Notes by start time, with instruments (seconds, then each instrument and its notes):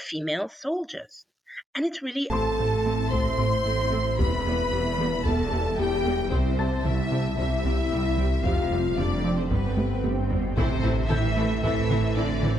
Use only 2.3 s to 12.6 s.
Already playing: double bass section A1, sub bass A1, cello section A2, ambient pad A3 C4 E4 E5, french horn section A4, violin section A5
2.31 analog synth bass A2, viola section A3 C4, grand piano C5 C6
2.59 double bass section A1, cello section A2, analog synth bass A2, viola section A3 C4
2.86 analog synth bass A3, viola section A3 C4
3.11 double bass section A1, analog synth bass A2, cello section A2, viola section A3 C4, french horn section C5, violin section C6, taiko
3.38 analog synth bass A2, viola section A3 C4
3.65 double bass section A1, analog synth bass A2, cello section A2, viola section A3 C4
3.91 analog synth bass A2, viola section A3 C4
4.18 sub bass E1, double bass section E1, analog synth bass E2, cello section E2, ambient pad G3 B3, viola section G3 B3, french horn section B4, violin section B5, taiko
4.45 analog synth bass E2, viola section G3 B3
4.71 double bass section E1, cello section E2, analog synth bass E2, viola section G3 B3
4.98 analog synth bass E3, viola section G3 B3
5.25 double bass section E1, cello section E2, analog synth bass E2, viola section G3 B3, french horn section A4, violin section A5, taiko
5.52 analog synth bass E2, viola section G3 B3
5.78 double bass section E1, cello section E2, analog synth bass E2, viola section G3 B3, french horn section G4, violin section G5
6.05 analog synth bass E2, viola section G3 B3
6.30 double bass section C2, analog synth bass C2, cello section C2, sub bass C2, viola section G3 C4, french horn section C4, ambient pad C4 G4, violin section C5, taiko
6.57 analog synth bass C2, viola section G3 C4, grand piano A5 A6
6.84 cello section C2, double bass section C2, analog synth bass C2, viola section G3 C4, french horn section E4, violin section E5, taiko mid
7.12 analog synth bass C3, viola section G3 C4
7.37 analog synth bass C2, double bass section C2, cello section C2, viola section G3 C4, french horn section E4, violin section E5, taiko
7.64 analog synth bass C2, viola section G3 C4, taiko mid
7.91 cello section C2, double bass section C2, analog synth bass C2, viola section G3 C4
8.17 analog synth bass C2, viola section G3 C4, taiko mid
8.44 sub bass F1, double bass section F1, cello section F2, analog synth bass F2, viola section G3 C4, french horn section F4, ambient pad A4 G5, violin section F5, taiko, swell
8.71 analog synth bass F2, viola section G3 C4
8.97 double bass section F1, cello section F2, analog synth bass F2, viola section G3 C4, french horn section D4, violin section D5, taiko mid
9.24 analog synth bass F3, viola section G3 C4
9.37 french horn section C4, violin section C5
9.50 sub bass G1, double bass section G1, cello section G2, analog synth bass G2, viola section G3 B3, french horn section B3, ambient pad D4 G4, violin section B4, taiko
9.77 analog synth bass G2, viola section G3 B3, taiko high
10.04 double bass section G1, analog synth bass G2, cello section G2, viola section G3 B3, taiko high
10.30 analog synth bass G2, cello section B2, viola section G3 B3, taiko low
10.56 sub bass A1, double bass section A1, analog synth bass A2, cello section C3, trombone section E3 A3, viola section E3 C4, ambient pad C4 A4, french horn section C4 E4, violin section E4 A4 C5, taiko, impact
10.82 analog synth bass A2, viola section E3 C4, violin section E4 A4
11.08 double bass section A1, analog synth bass A2, viola section E3 C4, cello section E3, violin section E4 A4 E5, grand piano G6, taiko mid
11.36 viola section E3 C4, analog synth bass A3, violin section E4 A4
11.63 double bass section A1, analog synth bass A2, viola section E3 C4, cello section E3, violin section E4 A4 E5, taiko
11.90 analog synth bass A2, viola section E3 C4, violin section E4 A4, taiko mid
12.17 double bass section A1, analog synth bass A2, cello section D3, viola section E3 C4, violin section E4 A4 D5
12.42 analog synth bass A2, viola section E3 C4, violin section E4 A4, taiko mid